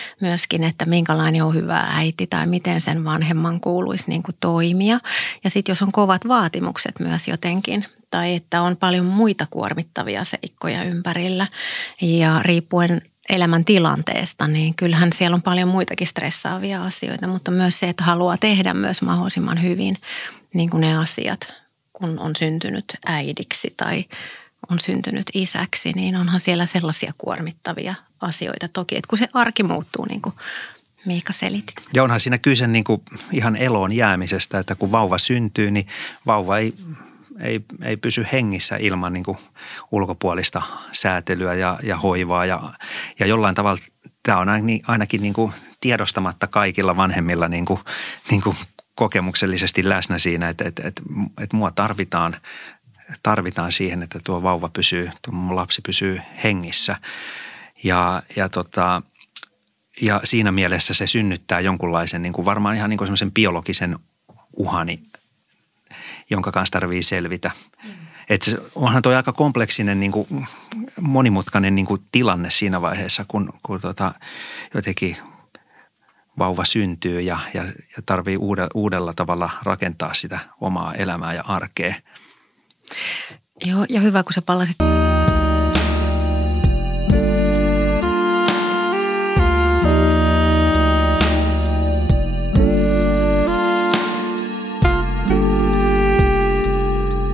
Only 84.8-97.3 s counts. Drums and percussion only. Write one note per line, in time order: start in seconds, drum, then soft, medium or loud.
84.83 closed hi-hat medium
85.28 kick medium
85.28 closed hi-hat soft
85.73 snare loud
85.73 closed hi-hat medium
86.20 closed hi-hat soft
86.64 kick medium
86.64 closed hi-hat medium
87.10 kick medium
87.10 closed hi-hat medium
87.55 closed hi-hat medium
88.02 closed hi-hat soft
88.46 snare loud
88.46 closed hi-hat medium
88.93 closed hi-hat soft
89.37 kick medium
89.37 closed hi-hat medium
89.82 closed hi-hat medium
90.28 closed hi-hat medium
90.74 closed hi-hat soft
91.19 snare loud
91.19 closed hi-hat medium
91.66 closed hi-hat soft
92.10 kick medium
92.10 closed hi-hat medium
92.55 kick loud
92.55 closed hi-hat medium
93.01 closed hi-hat medium
93.47 closed hi-hat soft
93.92 snare loud
93.92 closed hi-hat medium
94.38 closed hi-hat soft
94.82 kick medium
94.82 closed hi-hat medium
95.28 closed hi-hat medium
95.73 closed hi-hat soft
96.19 kick medium
96.19 closed hi-hat soft
96.64 closed hi-hat medium
97.11 closed hi-hat soft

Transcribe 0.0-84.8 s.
myöskin, että minkälainen on hyvä äiti tai miten sen vanhemman kuuluisi niin kuin toimia. Ja sitten jos on kovat vaatimukset myös jotenkin tai että on paljon muita kuormittavia seikkoja ympärillä ja riippuen elämän tilanteesta, niin kyllähän siellä on paljon muitakin stressaavia asioita, mutta myös se, että haluaa tehdä myös mahdollisimman hyvin niin kuin ne asiat, kun on syntynyt äidiksi tai on syntynyt isäksi, niin onhan siellä sellaisia kuormittavia asioita toki, että kun se arki muuttuu niin kuin Miika selitit. Ja onhan siinä kyse niin kuin ihan eloon jäämisestä, että kun vauva syntyy, niin vauva ei ei, ei pysy hengissä ilman niin kuin ulkopuolista säätelyä ja, ja hoivaa. Ja, ja jollain tavalla tämä on ainakin niin kuin tiedostamatta kaikilla vanhemmilla niin kuin, niin kuin kokemuksellisesti läsnä siinä, että, että, että, että mua tarvitaan, tarvitaan siihen, että tuo vauva pysyy, tuo mun lapsi pysyy hengissä. Ja, ja, tota, ja siinä mielessä se synnyttää jonkunlaisen niin kuin varmaan ihan niin kuin semmoisen biologisen uhani, jonka kanssa tarvii selvitä. Mm. Se, onhan tuo aika kompleksinen, niin kuin, monimutkainen niin kuin tilanne siinä vaiheessa, kun, kun tota, jotenkin vauva syntyy ja, ja, ja tarvii uudella, uudella tavalla rakentaa sitä omaa elämää ja arkea. Joo, ja hyvä, kun sä palasit